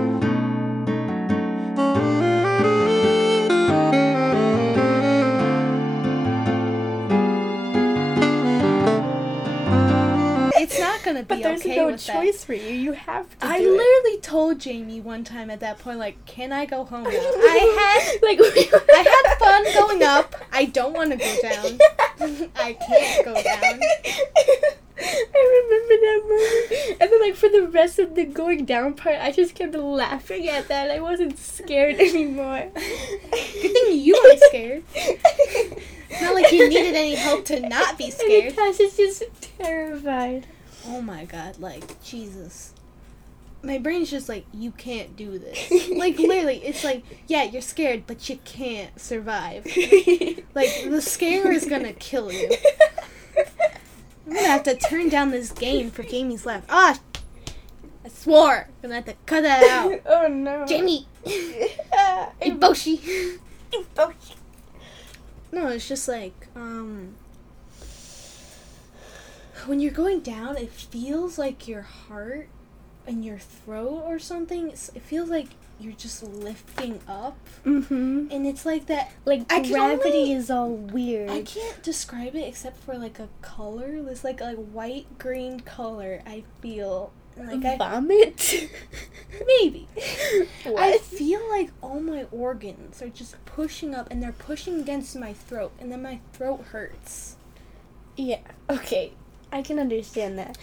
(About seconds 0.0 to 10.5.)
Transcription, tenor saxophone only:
0.00 0.26 C4 medium
1.77 2.02 C#4 medium
2.00 2.22 D4 medium
2.21 2.46 F4 medium
2.44 2.62 G4 medium
2.64 2.89 G#4 medium
2.87 3.48 A4 medium
3.49 3.73 F4 medium
3.71 3.90 D#4 medium
3.92 4.16 C#4 medium
4.14 4.35 C4 medium
4.34 4.59 A3 medium
4.57 4.76 A#3 medium
4.77 5.02 C4 medium
5.01 5.23 C#4 medium
5.22 5.84 C4 medium
8.22 8.45 D4 medium
8.43 8.62 B3 medium
8.63 8.81 G3 medium
8.86 8.98 A3 medium
9.71 10.17 C4 medium
10.16 10.37 D4 medium
10.36 10.51 C4 medium

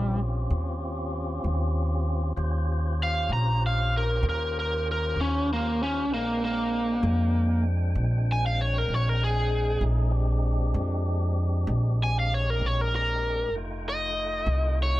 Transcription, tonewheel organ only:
0.00 2.33 C4 medium
0.00 2.33 C#4 medium
0.00 2.33 F4 medium
0.00 2.33 G4 medium
2.36 6.06 C#4 medium
2.36 6.06 F4 medium
2.36 6.06 G4 medium
2.36 6.06 C5 medium
6.10 9.79 G#3 medium
6.10 9.79 C4 medium
6.10 9.79 D4 medium
6.10 9.79 G5 medium
9.80 10.12 A3 medium
9.80 10.12 C#4 medium
9.80 10.13 D#4 medium
9.80 10.12 G#4 medium
10.11 13.50 G#3 medium
10.11 13.50 C4 medium
10.11 13.50 D4 medium
10.11 13.51 G4 medium
13.55 14.99 A3 medium
13.55 14.99 D#4 medium
13.55 14.99 F4 medium
13.55 14.99 G5 medium

